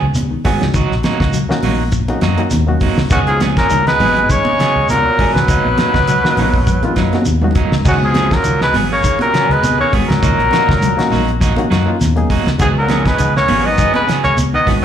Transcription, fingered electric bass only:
0.02 0.12 C#2 loud
0.15 0.28 C#2 medium
0.45 0.57 G#1 medium
0.61 0.72 C#2 medium
0.74 0.87 C#2 loud
0.90 1.01 A#1 medium
1.20 1.43 C#2 medium
1.63 2.08 A#1 loud
2.22 2.34 F#2 loud
2.52 2.75 D#2 loud
2.98 3.08 C#2 medium
3.11 3.56 C#2 loud
3.70 3.93 C#2 medium
4.00 4.23 G#1 loud
4.76 4.86 C#2 medium
4.89 5.01 C#2 loud
5.19 5.31 G#1 medium
5.34 5.45 C#2 medium
5.48 5.61 C#2 loud
5.65 5.75 A#1 medium
5.94 6.17 C#2 medium
6.37 6.83 A#1 medium
6.96 7.09 F#2 loud
7.26 7.49 D#2 loud
7.72 7.82 C#2 medium
7.86 8.31 C#2 loud
8.45 8.68 C#2 medium
8.74 8.97 G#1 medium
9.49 9.60 C#2 medium
9.62 9.75 C#2 medium
9.93 10.05 G#1 medium
10.09 10.19 C#2 medium
10.23 10.35 C#2 loud
10.39 10.49 A#1 medium
10.69 10.91 C#2 medium
11.11 11.57 A#1 medium
11.71 11.83 F#2 loud
12.01 12.23 D#2 loud
12.47 12.57 C#2 medium
12.60 13.05 C#2 loud
13.19 13.41 C#2 medium
13.49 13.72 G#1 medium
14.24 14.34 C#2 loud
14.38 14.50 C#2 medium
14.67 14.79 G#1 loud

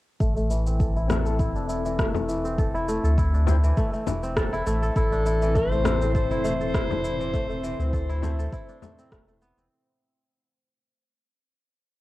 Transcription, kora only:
0.21 0.36 A3 medium
0.37 1.10 A3 medium
0.51 1.84 E3 medium
0.67 2.44 C4 medium
0.80 1.25 A4 medium
0.96 1.39 E4 medium
1.10 1.98 A3 loud
1.26 2.57 A4 medium
1.39 1.69 E4 medium
1.55 3.23 D4 medium
1.69 2.74 E4 medium
1.85 2.27 E3 medium
1.99 2.15 A3 medium
2.15 2.88 A3 medium
2.28 3.62 E3 medium
2.44 4.23 C4 medium
2.59 3.04 A4 medium
2.74 3.17 E4 loud
2.88 3.77 A3 loud
3.04 4.36 A4 medium
3.18 3.47 E4 medium
3.34 5.02 D4 medium
3.48 4.52 E4 medium
3.64 4.06 E3 medium
3.77 3.93 A3 loud
3.93 4.66 A3 medium
4.07 5.41 E3 medium
4.23 6.01 C4 medium
4.37 4.82 A4 medium
4.53 4.96 E4 loud
4.67 5.55 A3 loud
4.82 6.14 A4 medium
4.96 5.26 E4 medium
5.12 6.80 D4 medium
5.26 6.30 E4 medium
5.42 5.84 E3 medium
5.55 5.71 A3 medium
5.72 6.44 A3 medium
5.85 7.18 E3 medium
6.01 7.79 C4 medium
6.15 6.60 A4 medium
6.31 6.74 E4 loud
6.44 7.33 A3 medium
6.60 7.92 A4 medium
6.74 7.03 E4 medium
6.90 8.58 D4 medium
7.04 8.09 E4 medium
7.20 7.62 E3 medium
7.33 7.49 A3 loud
7.49 8.23 A3 medium
7.63 9.76 E3 medium
7.79 8.98 C4 medium
7.93 8.38 A4 medium
8.09 8.52 E4 loud
8.23 8.82 A3 loud
8.39 9.71 A4 medium
8.53 10.09 E4 loud
8.69 10.37 D4 medium
8.83 9.12 A3 medium
8.99 9.48 C4 medium
9.12 9.28 A3 loud
9.28 11.28 A3 medium
9.42 9.64 B3 loud
9.58 11.38 C4 medium

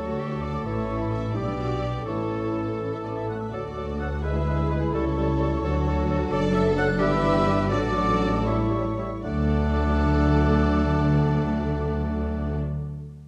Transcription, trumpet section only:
0.00 1.31 A4 medium
1.35 2.06 G4 medium
2.07 4.21 A4 medium
4.24 4.94 B4 medium
4.93 6.83 A4 medium
7.00 7.70 B4 medium
7.70 8.96 A4 medium
9.24 12.57 A4 medium

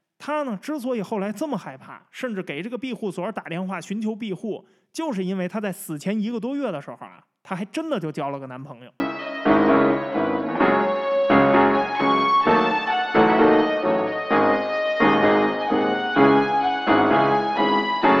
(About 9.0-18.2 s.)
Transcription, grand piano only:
9.45 9.65 G#1 medium
9.45 9.66 G#2 medium
9.45 9.65 D#3 medium
9.45 9.66 G#3 medium
9.45 9.66 C#4 medium
9.45 9.65 E4 medium
9.68 9.88 C#2 medium
9.68 9.89 C#3 medium
9.68 9.89 D#3 medium
9.68 9.88 G#3 medium
9.68 9.89 C#4 medium
9.68 9.89 E4 medium
10.14 10.35 G#1 soft
10.14 10.35 G#2 soft
10.14 10.35 D#3 soft
10.14 10.35 G#3 soft
10.14 10.35 C#4 soft
10.14 10.35 E4 soft
10.42 10.50 D#2 soft
10.48 10.56 E2 medium
10.55 10.62 F2 medium
10.60 10.81 F#2 medium
10.60 10.81 F#3 medium
10.60 10.81 G#3 medium
10.60 10.81 C#4 medium
10.60 10.81 G#4 medium
11.30 11.50 C#2 medium
11.30 11.50 C#3 medium
11.30 11.50 F#3 medium
11.30 11.50 G#3 medium
11.30 11.50 C#4 medium
11.30 11.50 G#4 medium
11.53 11.74 F#2 medium
11.53 11.74 F#3 medium
11.53 11.73 G#3 medium
11.53 11.74 C#4 medium
11.53 11.74 G#4 medium
11.99 12.20 C#2 medium
11.99 12.20 C#3 medium
11.99 12.19 F#3 soft
11.99 12.20 G#3 soft
11.99 12.20 C#4 soft
11.99 12.20 G#4 soft
12.47 12.66 D#2 medium
12.47 12.66 D#3 medium
12.47 12.66 F#3 medium
12.47 12.66 A3 medium
12.47 12.67 D#4 medium
12.47 12.66 A4 medium
13.14 13.35 A1 medium
13.14 13.35 A2 medium
13.14 13.34 F#3 medium
13.14 13.35 A3 medium
13.14 13.35 D#4 medium
13.14 13.35 A4 medium
13.38 13.58 D#2 medium
13.38 13.58 D#3 medium
13.38 13.58 F#3 medium
13.38 13.58 A3 medium
13.38 13.58 D#4 medium
13.38 13.58 A4 medium
13.83 14.04 A1 medium
13.83 14.04 A2 medium
13.83 14.04 F#3 soft
13.83 14.04 A3 soft
13.83 14.04 D#4 soft
13.83 14.04 A4 soft
14.30 14.50 G#1 medium
14.30 14.50 G#2 medium
14.30 14.50 D#3 medium
14.30 14.50 G#3 medium
14.30 14.50 C#4 medium
14.30 14.51 G#4 medium
15.00 15.20 D#1 medium
15.00 15.20 D#2 medium
15.00 15.20 D#3 medium
15.00 15.20 G#3 medium
15.00 15.20 C#4 medium
15.00 15.20 G#4 medium
15.23 15.43 G#1 medium
15.23 15.43 G#2 medium
15.23 15.43 D#3 medium
15.23 15.43 G#3 medium
15.23 15.43 C4 medium
15.23 15.43 G#4 medium
15.70 15.90 D#1 soft
15.70 15.90 D#2 soft
15.70 15.89 D#3 soft
15.70 15.90 G#3 soft
15.70 15.90 C4 soft
15.70 15.90 G#4 soft
16.16 16.36 C#2 medium
16.16 16.36 C#3 medium
16.16 16.36 E3 medium
16.16 16.36 G#3 medium
16.16 16.36 C#4 medium
16.16 16.37 G#4 medium
16.87 17.06 G#1 medium
16.87 17.07 G#2 medium
16.87 17.06 E3 medium
16.87 17.06 G#3 medium
16.87 17.07 C#4 medium
16.87 17.07 G#4 medium
17.10 17.30 C#2 medium
17.10 17.30 C#3 medium
17.10 17.30 E3 medium
17.10 17.30 G#3 medium
17.10 17.30 C#4 medium
17.10 17.30 G#4 medium
17.57 17.76 G#1 soft
17.57 17.76 G#2 soft
17.57 17.76 E3 soft
17.57 17.76 G#3 soft
17.57 17.76 C#4 soft
17.57 17.76 G#4 soft
18.03 18.20 F#2 medium
18.03 18.20 F#3 medium
18.03 18.20 A3 medium
18.03 18.20 C#4 medium
18.03 18.20 G#4 medium

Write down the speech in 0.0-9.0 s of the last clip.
他呢，之所以后来这么害怕，甚至给这个庇护所打电话寻求庇护，就是因为他在死前一个多月的时候啊，他还真的就交了个男朋友。